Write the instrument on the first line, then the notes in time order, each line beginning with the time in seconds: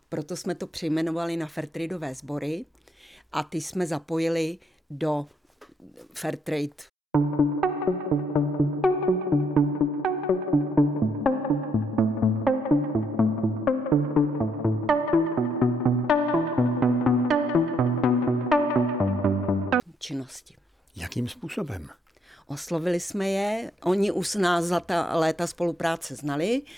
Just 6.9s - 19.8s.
synth arpeggio sound
7.14 D3
7.39 D3
7.63 F#4
7.87 F#3
8.11 D3
8.35 D3
8.60 D3
8.84 F#4
9.08 F#3
9.32 D3
9.56 D3
9.81 D3
10.05 F#4
10.29 F#3
10.53 D3
10.77 D3
11.02 A2
11.26 C4
11.50 D3
11.74 A2
11.98 A2
12.22 A2
12.47 C4
12.71 D3
12.95 A2
13.19 A2
13.43 A2
13.67 C4
13.92 D3
14.16 D3
14.40 A2
14.64 A2
14.89 D4
15.13 E3
15.37 B2
15.61 B2
15.85 B2
16.10 D4
16.34 E3
16.58 B2
16.82 B2
17.06 B2
17.30 D4
17.55 E3
17.79 B2
18.04 B2
18.27 B2
18.52 D4
18.76 B2
19.00 G2
19.24 G2
19.48 G2
19.72 B3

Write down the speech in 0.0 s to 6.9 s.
Proto jsme to přejmenovali na Fairtradeové sbory a ty jsme zapojili do fair trade